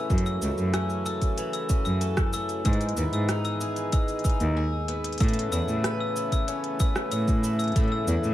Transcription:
Already playing: C#3 E3 A3 C#4 E4 B4
0.10 F#2 F#3, kick, shaker
0.18 closed hi-hat
0.26 E6, shaker
0.42 C#2 A3, shaker
0.58 F#2, shaker
0.74 C#4 E6, cross-stick, closed hi-hat, shaker
0.90 shaker
1.06 A4 E6, shaker
1.22 kick, closed hi-hat, shaker
1.37 E3, closed hi-hat, shaker
1.53 E6, closed hi-hat, shaker
1.69 C#4, kick, shaker
1.85 F#2 E6, shaker
2.01 A4, closed hi-hat, shaker
2.17 kick, cross-stick, shaker
2.33 A3 E6, shaker
2.49 closed hi-hat, shaker
2.65 G#2 D#3 G#3 B3 E6, kick, closed hi-hat, shaker
2.73 closed hi-hat
2.81 closed hi-hat, shaker
2.89 closed hi-hat
2.97 D#2 B3, shaker
3.13 G#2 E6, closed hi-hat, shaker
3.29 D#4, cross-stick, closed hi-hat, shaker
3.45 E6, closed hi-hat, shaker
3.61 G#4, shaker
3.76 closed hi-hat, shaker
3.92 G#3 E6, kick, closed hi-hat, shaker
4.08 closed hi-hat, shaker
4.19 closed hi-hat
4.24 D#4 E6, kick, shaker
4.30 closed hi-hat
4.40 D#2, closed hi-hat, shaker
4.57 G#4
4.88 B3, closed hi-hat
5.04 closed hi-hat
5.12 closed hi-hat
5.18 closed hi-hat
5.20 A2 C#3 E3 A3 B3 E6, kick, closed hi-hat, shaker
5.28 closed hi-hat
5.33 closed hi-hat
5.39 closed hi-hat
5.52 E2 E4 E6, shaker
5.68 A2, shaker
5.84 B4, cross-stick, closed hi-hat, shaker
6.01 E6
6.16 E4, shaker
6.32 E6, kick, closed hi-hat, shaker
6.48 C#4, closed hi-hat, shaker
6.64 closed hi-hat
6.80 B4 E6, kick, shaker
6.96 cross-stick, shaker
7.12 A2 C#4 E6, closed hi-hat, shaker
7.28 kick, shaker
7.44 E4, shaker
7.59 E6, closed hi-hat, shaker
7.64 closed hi-hat
7.68 closed hi-hat
7.72 A3, kick, closed hi-hat
7.76 A2, closed hi-hat, shaker
7.80 closed hi-hat
7.84 closed hi-hat
7.88 closed hi-hat
7.92 E6
8.08 E2 E4, shaker
8.24 A2, shaker

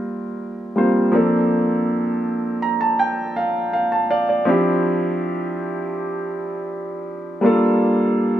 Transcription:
Already playing: G3 A#3 C4 F4 A#4
0.76 G3 A#3 C4 F4 C5
1.12 F3 A#3 C4 D4
1.16 A4
2.62 A#5
2.81 A5
2.99 G5
3.36 F5
3.73 F5
3.92 A5
4.11 D5 F5
4.29 D5
4.45 F3 C4 D4 E4
4.50 G4
7.41 G3 A#3 D4 F4
7.46 A4

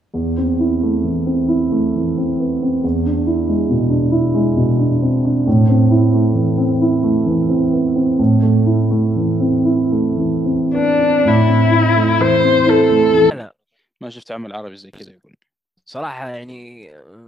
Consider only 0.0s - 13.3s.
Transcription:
0.14 E2
0.37 C4
0.59 E4
0.83 A3
1.04 E3
1.26 C4
1.48 E4
1.71 A3
1.95 E3
2.17 C4
2.39 B3
2.62 C4
2.84 E2
3.05 D4
3.26 E4
3.48 G#3
3.70 B2
3.90 D4
4.11 E4
4.34 G#3
4.57 B2
4.79 D4
5.02 C4
5.25 D4
5.47 A2
5.69 C4
5.91 E4
6.13 A3
6.34 E3
6.58 C4
6.81 E4
7.03 A3
7.26 E3
7.49 C4
7.72 B3
7.95 C4
8.19 A2
8.42 A3
8.66 E4
8.90 A3
9.16 E3
9.40 C4
9.65 E4
9.91 A3
10.17 E3
10.45 C4
10.73 B3 D4
10.99 C4
11.24 A2 E4
11.47 C4
11.71 E4
11.96 A3
12.20 E3 C5
12.42 C4
12.66 E4 A4
12.89 A3
13.13 E3

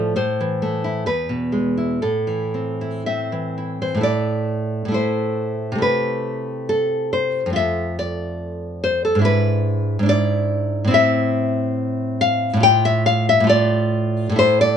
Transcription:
Already playing: A2 F3 A3 F4 A4 D5
0.16 A2 C5
0.41 E3
0.62 A3
0.84 E4
1.06 E2 B4
1.29 B2
1.52 G#3
1.78 E4
2.02 A2 A4
2.27 E3
2.54 C4
2.81 E4
3.06 C4 E5
3.32 E3
3.58 E4
3.82 E3 C5
3.95 A2 A3
4.01 E4 D5
4.85 A2 A3
4.92 E4 C5
5.72 C3 A3
5.78 E4 B4
6.69 A4
7.13 C5
7.46 F2 A3
7.53 F4 E5
7.99 D5
8.84 C5
9.05 A4
9.15 G#2 D4
9.21 E4 B4
9.99 G#2 D4
10.06 E4 D5
10.85 A2 C4
10.91 E4 E5
12.21 F5
12.54 A2 A3
12.60 F4 G5
12.85 E5
13.06 F5
13.29 E5
13.40 A2 A3
13.47 F4 D5
14.29 A2 A3
14.36 E4 C5
14.61 D5

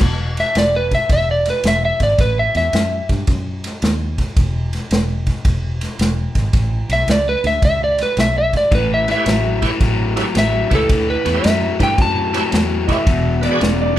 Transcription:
0.01 E1, kick, snare, crash
0.37 E5, snare, ride
0.55 E1 D5, snare, ride
0.76 B4
0.91 E5, kick, snare, ride
1.09 E1 E5, kick, snare, ride
1.31 D5
1.45 snare, ride
1.50 B4
1.64 E1, snare, ride
1.68 E5
1.85 E5
2.00 G#1 D5, kick, snare, ride
2.18 A1 B4, kick, snare, ride
2.39 E5
2.55 E2 E5, snare, ride
2.73 F#2, snare, ride
3.09 G2, kick, snare, ride
3.27 F#2, kick, snare, ride
3.64 snare, ride
3.82 D#2, snare, ride
4.18 kick, snare, ride
4.37 E1, kick, snare, ride
4.73 snare, ride
4.91 E1, snare, ride
5.27 kick, snare, ride
5.45 E1, kick, snare, ride
5.81 snare, ride
5.99 E1, snare, ride
6.35 G#1, kick, snare, ride
6.53 A1, kick, snare, ride
6.89 B1 E5, snare, ride
7.08 C#2 D5, snare, ride
7.29 B4
7.44 D2 E5, snare, ride
7.62 C#2 E5, kick, snare, ride
7.84 D5
7.98 snare, ride
8.03 B4
8.17 B1 E5, snare, ride
8.38 E5
8.53 D5, kick, snare, ride
8.71 A1 A2 E3 B4, kick, snare, ride
8.94 E5
9.07 A2 E3 B4 C#5, snare, ride
9.11 E5
9.16 E4 G4 B4 C#5
9.26 A1 A2 F#3, snare, ride
9.61 A2 E3 E4 G4 B4 C#5, kick, snare, ride
9.80 A1 A2 F#3, kick, snare, ride
10.16 A2 F#3 E4 G4 B4 C#5, snare, ride
10.34 A1 A2 F#3, snare, ride
10.39 E5
10.70 C#2 A2 E3 E4 G4 B4 C#5, kick, snare, ride
10.75 A4
10.89 D2 A2 E3, kick, snare, ride
11.10 B4
11.25 E2 A2 E3 B4 C#5, snare, ride
11.34 E4 G4 B4 C#5
11.43 F#2 A2 F#3, snare, ride
11.47 E5
11.79 G2 A2 E3 E4 G4 B4 C#5, kick, snare, ride
11.83 G5
11.98 F#2 A2 F#3, kick, snare, ride
12.02 A5
12.33 A2 F#3 E4 G4 B4 C#5, snare, ride
12.52 E2 A2 F#3, snare, ride
12.87 A2 E3 E4 G4 B4 C#5 D#5, kick, snare, ride
12.91 E5
13.07 E1 E2 B2, kick, snare, ride
13.41 E2 B2 B4 D5, snare, ride
13.46 D5
13.50 F#4 G#4 B4 D5
13.61 E1 E2 C#3, snare, ride
13.81 D5

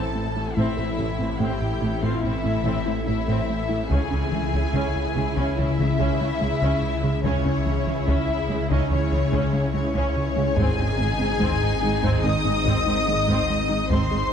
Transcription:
Already playing: A1 E3 C4 E4 A4 A5
0.15 A3
0.36 A2 A3 E4
0.56 A1 A2 E3 A3 C4 E4 A4 E5
0.77 A2 C4 A4
0.98 A1 A2 A3 C4
1.19 A2 C4
1.40 A1 A2 A3 C4 G4 G5
1.62 A2
1.81 A1 A2 A3 E4
2.02 A2 A3 C4 F4 F5
2.23 A1 A2 C4 E4 E5
2.44 A2 A3 C4
2.64 A1 A2 A3 C4
2.86 A2 A3 C4 E4
3.06 A1 A2 A3 E4 E5
3.27 A2 A3 C4
3.49 A3
3.69 A2 A3 E4
3.90 C#2 C#3 C#4 E4 G#4 G#5, taiko
4.10 C#2 C#3 C#4
4.32 C#2 C#3 E3 G#3
4.52 C#2 C#3 E3 C#4
4.74 C#2 C#3 C#4
4.95 C#2
5.16 C#2 C#3 G#3, taiko
5.36 C#2 C#3 C#4
5.58 C#2 C#3 E3 C#4 E4 E5
5.78 C#2 C#3 E3 G#3
5.98 C#2 C#3 C#4
6.19 C#3 G#3 C#4
6.40 C#2 C#3 G#3
6.62 C#2 C#3 C#4
6.83 C#3
7.03 C#3 G#3
7.24 C#2 C#3 C#4 E4 G#4 C#5, taiko
7.45 C#2 C#3 C#4
7.66 C#2 C#3 E3 G#3
7.86 C#2 C#3 E3 C#4
8.06 C#2 C#3 C#4 E4 E5, taiko
8.29 C#2
8.49 C#2 C#3 G#3
8.69 C#2 C#3 C#4 D#4 D#5, taiko
8.90 C#2 C#3 E3 C#4 C#5
9.11 C#2 C#3 E3 G#3
9.32 C#2 C#3 C#4, taiko
9.53 C#3 G#3 C#4
9.74 C#2 C#3 G#3 C#4 C#5
9.94 C#2 C#3 C#4, taiko
10.17 C#3
10.36 C#3 G#3
10.56 G#1 G#2 D#3 G#3 C4 D#4 G#4 G#5, taiko
10.77 G#2 C4 G#4
10.98 G#1 G#2 G#3 C4
11.19 G#2 C4
11.40 G#1 G#2 G#3 C4, taiko
11.63 G#2
11.82 G#1 G#2 G#3 D#4
12.03 G#2 G#3 C4, taiko
12.23 G#1 G#2 C4 D#5 D#6
12.45 G#2 G#3 C4
12.65 G#1 G#2 G#3 C4, taiko
12.86 G#2 G#3 C4 D#4
13.06 G#1 G#2 G#3 D#4
13.28 G#2 G#3 C4, taiko
13.50 G#3
13.69 G#2 G#3 D#4
13.90 G#1 G#2 D#3 G#3 C4 D#4 G#4 C5 C6, taiko
14.11 G#2 C4 G#4

